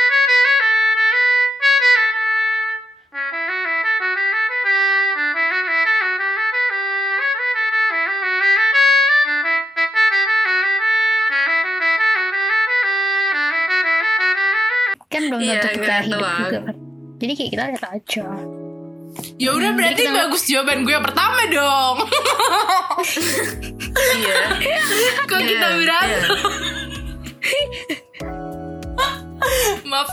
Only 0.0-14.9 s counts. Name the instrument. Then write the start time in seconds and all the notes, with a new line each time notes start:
muted trumpet
0.10 C#5
0.28 B4
0.45 C#5
0.60 A4
0.96 A4
1.12 B4
1.62 C#5
1.81 B4
1.96 A4
2.12 A4
3.14 C#4
3.32 E4
3.48 F#4
3.65 E4
3.84 A4
4.00 F#4
4.16 G4
4.33 A4
4.50 B4
4.65 G4
5.16 D4
5.35 E4
5.51 F#4
5.62 F#4
5.68 E4
5.85 A4
6.01 F#4
6.19 G4
6.37 A4
6.53 B4
6.70 G4
7.20 C#5
7.35 A4 B4
7.55 A4
7.71 A4
7.91 E4
8.07 G4
8.23 F#4
8.41 G4
8.57 A4
8.73 C#5
9.08 D5
9.25 D4
9.44 E4
9.77 E4
9.95 A4
10.11 G4
10.26 A4
10.46 F#4
10.63 G4
10.80 A4
11.30 C#4
11.47 E4
11.64 F#4
11.80 E4
11.98 A4
12.16 F#4
12.32 G4
12.49 A4
12.67 B4
12.83 G4
13.33 D4
13.51 E4
13.68 F#4
13.84 E4
14.02 A4
14.19 F#4
14.35 G4
14.53 A4
14.70 B4
14.87 G4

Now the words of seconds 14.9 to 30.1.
kan belum Iya, tentu kita ngeliat hidup doang. juga kan jadi kayak kita lihat aja Ya udah Hmm, berarti kita- bagus jawaban gue yang pertama dong. Iya. Kok kita Iya, berantem? iya. Maaf